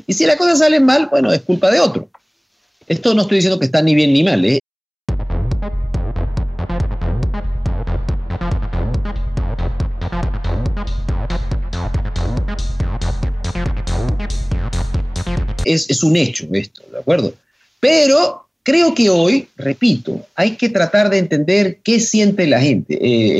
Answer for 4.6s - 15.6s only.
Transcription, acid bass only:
5.09 5.15 F2 loud
5.19 5.23 G#2 medium
5.30 5.42 F2 loud
5.41 5.53 C3 medium
5.51 5.57 F2 medium
5.62 5.68 G#3 medium
5.94 6.07 F2 medium
6.05 6.11 C3 loud
6.16 6.25 F2 loud
6.37 6.43 F2 medium
6.59 6.65 F2 loud
6.69 6.78 F3 medium
6.80 6.86 F2 loud
6.91 6.94 G#2 medium
7.01 7.14 F2 loud
7.12 7.24 C3 medium
7.23 7.29 F2 medium
7.34 7.40 G#3 medium
7.66 7.78 F2 medium
7.77 7.82 C3 loud
7.87 7.96 F2 loud
8.09 8.15 F2 medium
8.30 8.36 F2 loud
8.41 8.50 F3 medium
8.51 8.57 F2 loud
8.62 8.66 G#2 medium
8.73 8.85 F2 loud
8.84 8.96 C3 medium
8.94 9.00 F2 medium
9.05 9.11 G#3 medium
9.37 9.49 F2 medium
9.48 9.54 C3 loud
9.59 9.68 F2 loud
9.80 9.86 F2 medium
10.01 10.07 F2 loud
10.12 10.21 F3 medium
10.23 10.29 F2 loud
10.34 10.37 G#2 medium
10.44 10.57 F2 loud
10.55 10.67 C3 medium
10.66 10.72 F2 medium
10.77 10.82 G#3 medium
11.09 11.21 F2 medium
11.19 11.25 C3 loud
11.30 11.36 F3 loud
11.51 11.55 F2 medium
11.73 11.85 F2 medium
11.84 11.87 C3 medium
11.94 12.00 F2 loud
12.05 12.09 G#2 medium
12.16 12.28 F2 loud
12.27 12.39 C3 medium
12.37 12.43 F2 medium
12.48 12.54 G#3 medium
12.80 12.92 F2 medium
12.91 12.97 C3 loud
13.01 13.10 F2 loud
13.23 13.29 F2 medium
13.44 13.50 F2 loud
13.55 13.64 F3 medium
13.66 13.72 F2 loud
13.77 13.80 G#2 medium
13.87 13.99 F2 loud
13.98 14.10 C3 medium
14.09 14.15 F2 medium
14.19 14.25 G#3 medium
14.51 14.64 F2 medium
14.62 14.68 C3 loud
14.73 14.82 F2 loud
14.94 15.00 F2 medium
15.16 15.22 F2 loud
15.27 15.35 F3 medium
15.37 15.43 F2 loud
15.48 15.51 G#2 medium
15.59 15.65 F2 loud

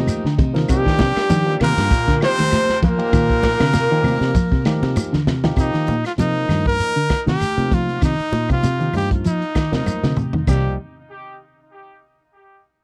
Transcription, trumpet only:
0.00 0.36 D#4 loud
0.71 1.57 G4 loud
1.63 2.19 A#4 loud
2.24 2.80 C5 loud
2.85 4.93 A#4 loud
5.59 6.02 D#4 medium
6.06 6.12 F4 medium
6.20 6.63 D#4 loud
6.67 7.24 A#4 loud
7.29 7.76 G4 loud
7.74 8.03 F4 medium
8.05 8.48 D#4 loud
8.52 8.92 F4 medium
8.97 9.10 G4 medium
9.27 9.70 D#4 medium
9.75 10.15 D#4 medium
10.49 10.77 G4 medium

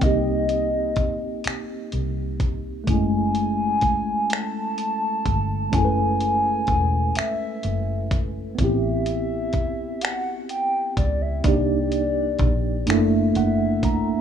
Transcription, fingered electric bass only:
0.02 0.97 C2 loud
0.97 1.41 A#1 medium
1.46 muted fingered electric bass stroke soft
1.93 2.84 C2 medium
2.88 5.22 F#1 loud
5.26 5.69 G1 medium
5.73 6.64 F#1 loud
6.68 7.12 E1 medium
7.17 muted fingered electric bass stroke soft
7.64 8.55 F#1 medium
8.59 10.93 A1 loud
10.97 11.41 C#2 medium
11.45 12.36 C2 loud
12.40 12.83 A#1 medium
12.88 13.31 F#1 loud
13.36 14.21 F#1 medium

